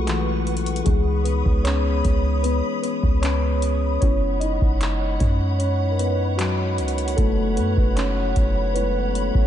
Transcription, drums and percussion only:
0.07 clap loud
0.07 closed hi-hat medium
0.47 closed hi-hat soft
0.57 closed hi-hat medium
0.66 closed hi-hat medium
0.76 closed hi-hat medium
0.86 kick loud
0.86 closed hi-hat medium
1.25 closed hi-hat medium
1.46 kick medium
1.65 clap loud
1.65 closed hi-hat medium
2.05 kick medium
2.05 closed hi-hat medium
2.44 closed hi-hat medium
2.83 closed hi-hat medium
3.03 kick medium
3.23 clap loud
3.23 closed hi-hat medium
3.62 closed hi-hat medium
4.02 kick loud
4.02 closed hi-hat medium
4.41 closed hi-hat medium
4.61 kick medium
4.81 clap medium
4.81 closed hi-hat medium
5.20 kick medium
5.20 closed hi-hat medium
5.60 closed hi-hat medium
5.99 closed hi-hat medium
6.39 clap loud
6.39 closed hi-hat medium
6.78 closed hi-hat soft
6.88 closed hi-hat medium
6.98 closed hi-hat medium
7.08 closed hi-hat medium
7.18 kick loud
7.18 closed hi-hat medium
7.57 closed hi-hat medium
7.77 kick medium
7.97 clap loud
7.97 closed hi-hat medium
8.36 kick medium
8.36 closed hi-hat medium
8.76 closed hi-hat medium
9.15 closed hi-hat medium
9.35 kick medium

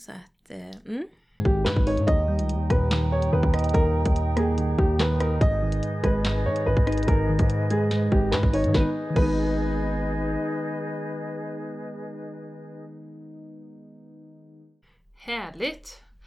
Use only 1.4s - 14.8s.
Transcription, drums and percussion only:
1.45 kick medium
1.66 snare loud
1.66 clap loud
1.77 kick loud
1.87 closed hi-hat medium
1.87 open hi-hat medium
1.97 closed hi-hat soft
2.08 kick loud
2.08 closed hi-hat medium
2.39 closed hi-hat medium
2.49 closed hi-hat medium
2.70 kick medium
2.70 cross-stick medium
2.70 closed hi-hat medium
2.91 snare loud
2.91 clap medium
3.22 closed hi-hat medium
3.43 kick medium
3.54 cross-stick loud
3.54 closed hi-hat medium
3.59 closed hi-hat medium
3.64 closed hi-hat medium
3.69 closed hi-hat medium
3.74 kick loud
3.74 closed hi-hat medium
4.06 kick loud
4.06 closed hi-hat medium
4.16 closed hi-hat medium
4.37 cross-stick medium
4.37 closed hi-hat medium
4.58 closed hi-hat medium
4.79 kick medium
4.99 snare loud
4.99 clap loud
5.20 cross-stick medium
5.20 closed hi-hat medium
5.41 kick loud
5.41 closed hi-hat medium
5.72 closed hi-hat medium
5.83 closed hi-hat medium
6.04 kick medium
6.04 cross-stick medium
6.04 closed hi-hat medium
6.24 snare loud
6.24 clap medium
6.56 closed hi-hat medium
6.77 kick loud
6.87 cross-stick loud
6.87 closed hi-hat medium
6.92 closed hi-hat medium
6.97 closed hi-hat medium
7.03 closed hi-hat medium
7.08 kick loud
7.08 closed hi-hat medium
7.39 kick loud
7.39 closed hi-hat medium
7.49 closed hi-hat medium
7.70 closed hi-hat medium
7.91 snare medium
7.91 closed hi-hat medium
8.12 kick medium
8.32 snare loud
8.32 clap loud
8.43 kick medium
8.54 closed hi-hat medium
8.54 open hi-hat medium
8.64 closed hi-hat medium
8.74 kick loud
8.74 snare medium
9.16 kick loud
9.16 crash medium

